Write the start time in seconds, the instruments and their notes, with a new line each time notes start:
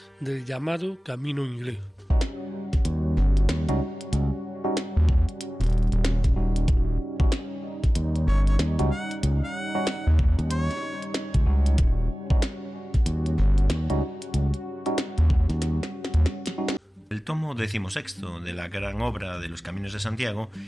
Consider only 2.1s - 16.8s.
Already playing: analog synth pad G3 C#4 F#4
2.10 tine electric piano G3 C#4 D#4 F#4
2.21 snare, closed hi-hat
2.73 kick, snare, closed hi-hat
2.85 fingered electric bass D#2, closed hi-hat
3.17 analog synth bass G1, snare
3.37 closed hi-hat
3.49 fingered electric bass D#2, snare, closed hi-hat
3.69 fingered electric bass C#2, tine electric piano G3 C#4 D#4 F#4, closed hi-hat
4.01 closed hi-hat
4.13 fingered electric bass C#2, closed hi-hat
4.64 tine electric piano G3 C#4 D#4 F#4
4.77 snare, closed hi-hat
4.97 analog synth bass D#2
5.09 kick
5.29 closed hi-hat
5.41 closed hi-hat
5.60 analog synth bass D#1, snare, closed hi-hat
5.64 closed hi-hat
5.67 closed hi-hat
5.70 closed hi-hat
5.73 closed hi-hat
5.78 closed hi-hat
5.83 closed hi-hat
5.87 closed hi-hat
5.92 analog synth bass D#1, closed hi-hat
6.05 snare, closed hi-hat
6.24 kick, snare, closed hi-hat
6.36 analog synth bass D#1, tine electric piano G3 C#4 D#4 F#4
6.56 closed hi-hat
6.68 analog synth bass D#1, analog synth pad D#4, kick, closed hi-hat
7.20 tine electric piano G3 C#4 D#4 F#4, kick
7.32 snare, closed hi-hat
7.84 kick, snare, closed hi-hat
7.95 fingered electric bass D#2, closed hi-hat
8.16 closed hi-hat
8.27 analog synth bass G1, harmonica C#5, snare
8.47 harmonica C#5, closed hi-hat
8.59 fingered electric bass D#2, snare, closed hi-hat
8.79 fingered electric bass C#2, tine electric piano G3 C#4 D#4 F#4, closed hi-hat
8.91 harmonica F#5
9.11 closed hi-hat
9.23 fingered electric bass C#2, closed hi-hat
9.44 harmonica F#5
9.75 tine electric piano G3 C#4 D#4 F#4
9.87 snare, closed hi-hat
10.07 analog synth bass D#2
10.19 kick
10.39 fingered electric bass D#2, closed hi-hat
10.51 harmonica C#5, closed hi-hat
10.71 snare, closed hi-hat
10.77 snare
10.83 snare
10.93 snare
11.02 closed hi-hat
11.14 snare, closed hi-hat
11.34 fingered electric bass C#2, kick, closed hi-hat
11.46 analog synth bass C#2, tine electric piano G3 C#4 D#4 F#4
11.66 closed hi-hat
11.78 analog synth bass D#1, analog synth pad F#4, kick, closed hi-hat
12.30 tine electric piano G3 C#4 D#4 F#4, kick
12.42 snare, closed hi-hat
12.94 kick, snare, closed hi-hat
13.06 fingered electric bass D#2, closed hi-hat
13.26 closed hi-hat
13.38 analog synth bass G1, snare
13.58 closed hi-hat
13.70 fingered electric bass D#2, snare, closed hi-hat
13.90 fingered electric bass C#2, tine electric piano G3 C#4 D#4 F#4, closed hi-hat
14.22 closed hi-hat
14.34 fingered electric bass C#2, closed hi-hat
14.54 closed hi-hat
14.86 tine electric piano G3 C#4 D#4 F#4, closed hi-hat
14.98 snare, closed hi-hat
15.18 analog synth bass D#2, closed hi-hat
15.30 kick
15.49 fingered electric bass D#2, snare, closed hi-hat
15.62 snare, closed hi-hat
15.83 snare
16.05 snare
16.14 analog synth bass D#2, closed hi-hat
16.26 snare
16.46 snare, closed hi-hat
16.58 tine electric piano G3 C#4 D#4 F#4
16.68 snare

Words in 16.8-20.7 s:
El tomo decimosexto de la gran obra de los Caminos de Santiago,